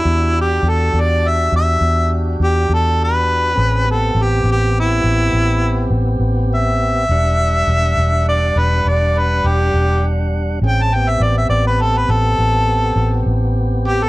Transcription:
<<
  \new Staff \with { instrumentName = "Harmonica" } { \time 12/8 \key e \minor \tempo 4. = 68 e'8 g'8 a'8 d''8 e''8 e''4 r8 g'8 a'8 b'4~ | b'8 a'8 g'8 g'8 e'2 r4 e''4~ | e''2 d''8 b'8 d''8 b'8 g'4 r4 | g''16 a''16 g''16 e''16 d''16 e''16 d''16 b'16 a'16 b'16 a'2 r4 g'16 a'16 | }
  \new Staff \with { instrumentName = "Tonewheel organ" } { \time 12/8 \key e \minor <d' fis' g'>1. | <c' cis' gis'>8 <b c' g'>1~ <b c' g'>4. | <g d' fis''>1. | <c' cis' gis'>8 <b c' g'>1~ <b c' g'>4. | }
  \new Staff \with { instrumentName = "Fingered electric bass" } { \clef bass \time 12/8 \key e \minor e,4 e,8 e,4 e,8 e,4 e,8 e,4. | a,,4 a,,8 a,,4 a,,8 a,,4 a,,8 a,,4. | e,,4 e,,8 e,,4 e,,8 e,,4 e,,8 e,,4. | a,,4 a,,8 a,,4 a,,8 a,,4 a,,8 a,,4. | }
>>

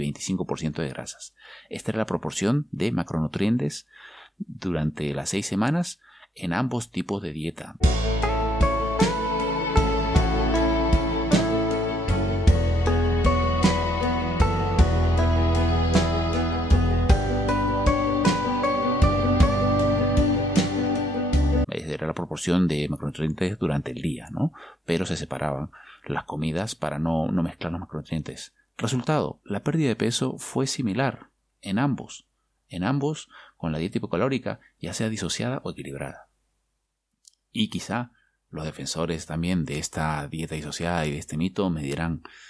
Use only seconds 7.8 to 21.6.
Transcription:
<<
  \new Staff \with { instrumentName = "Clean electric guitar" } { \time 6/8 \key a \major \tempo 4. = 52 r8 a'8 cis''8 b'4 a'8 | fis'8 e'4 e'4 r8 | r8 gis'8 cis''8 b'4 a'8 | fis'8 e'4 e'4 r8 |
g'8 b'8 cis''8 b'8 cis''8 d''8 | d''4 r2 | }
  \new Staff \with { instrumentName = "Nylon-string guitar" } { \time 6/8 \key a \major a,16 a16 cis'16 a16 cis'16 a8 a16 cis'16 a16 cis'16 a16 | a,16 a16 cis'16 a16 cis'16 a16 a,16 a16 cis'16 a16 cis'16 a16 | e,16 gis16 b16 gis16 b16 gis16 e,16 gis16 b16 gis16 b16 gis16 | e,16 gis16 b16 gis16 b16 gis16 e,16 gis16 b16 gis16 b16 gis16 |
g,16 b16 d'16 b16 d'16 b8 b16 d'16 b16 d'16 b16 | g,16 b16 d'16 b16 d'16 b16 g,16 b16 d'16 b16 d'16 b16 | }
  \new Staff \with { instrumentName = "String section" } { \time 6/8 \key a \major << { <a a'>2.~ | <a a'>2. | fis'2. | gis'2. |
<g g'>2.~ | <g g'>2. | } \\ { <cis e e'>2.~ | <cis e e'>2. | <e fis b>2.~ | <e fis b>2. |
<b, d'>2.~ | <b, d'>2. | } >> }
  \new Staff \with { instrumentName = "Fretless electric bass" } { \clef bass \time 6/8 \key a \major a,,2~ a,,8 gis,,8 | a,,2~ a,,8 fis,,8 | e,,2~ e,,8 fis,,8 | e,,2~ e,,8 e,,8 |
g,,2~ g,,8 fis,,8 | g,,2~ g,,8 cis,8 | }
  \new DrumStaff \with { instrumentName = "Drums" } \drummode { \time 6/8 <cymc bd>8 cymr8 <bd cymr>8 <cymr sn>8 cymr8 <bd cymr>8 | <bd cymr>8 cymr8 <bd cymr>8 <cymr sn>8 cymr8 cymr8 | <bd cymr>8 cymr8 <bd cymr>8 <cymr sn>8 cymr8 <bd cymr>8 | <bd cymr>8 cymr8 cymr8 <cymr sn>8 <cymr sn>8 <bd cymr>8 |
<bd cymr>8 cymr8 <bd cymr>8 <cymr sn>8 cymr8 <bd cymr>8 | <bd cymr>8 cymr8 <bd cymr>8 <cymr sn>8 cymr8 cymr8 | }
>>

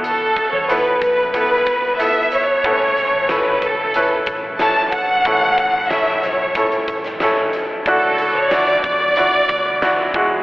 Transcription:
<<
  \new Staff \with { instrumentName = "Violin section" } { \time 4/4 \key a \major \tempo 4 = 92 a'8. cis''16 b'8 b'8 b'4 e''8 cis''8~ | cis''4 b'8 a'4 r8 a''8 fis''8~ | fis''4 e''8 cis''4 r4. | a'8. cis''16 d''8 d''2 r8 | }
  \new Staff \with { instrumentName = "Upright piano" } { \time 4/4 \key a \major <b e' a'>8 r8 <b e' a'>8. r16 <b e' a'>8. r16 <b e' a'>8. r16 | <b cis' e' a'>8. r16 <cis' e' a'>8. r16 <cis' e' b'>8. r16 <cis' e' a'>8. r16 | <cis' e' a'>8. r16 <cis' e' a'>8. r16 <cis' e' a'>8. r16 <cis' e' a'>8. r16 | <d' e' fis'>8. r16 <d' e' fis'>8. r16 <d' e' fis'>8. r16 <d' e' fis'>8 <gis e' fis'>8 | }
  \new Staff \with { instrumentName = "Upright piano" } { \clef bass \time 4/4 \key a \major b,4 r2. | <a, e>4. r2 r8 | <a, e>4. r2 r8 | a,4. r2 b,8 | }
  \new Staff \with { instrumentName = "Fingered electric bass" } { \clef bass \time 4/4 \key a \major e,8 r16 e,8. fis,4 e,4. | a,,8. a,,8. cis,4 a,,4 r8 | a,,8. a,,8. b,,4 a,,4. | d,8. d,8. e,4 d,4 e,8 | }
  \new DrumStaff \with { instrumentName = "Drums" } \drummode { \time 4/4 hh8 <hh bd>8 hh8 <hh bd>8 <hh bd>8 <hh bd>8 hh8 hh8 | <hh bd>8 hh8 <hh sn>8 <hh bd>8 hh8 <hh bd>8 <hh sn>8 <hh bd>8 | <hh bd>8 <hh bd>8 <hh sn>8 hh8 <hh bd>16 hh16 <hh bd>16 <hh sn>16 <hh sn>8 hh8 | <hh bd>8 hh8 <hh sn>8 <hh bd>8 hh8 <hh bd>8 <hh sn>8 <hh bd>8 | }
>>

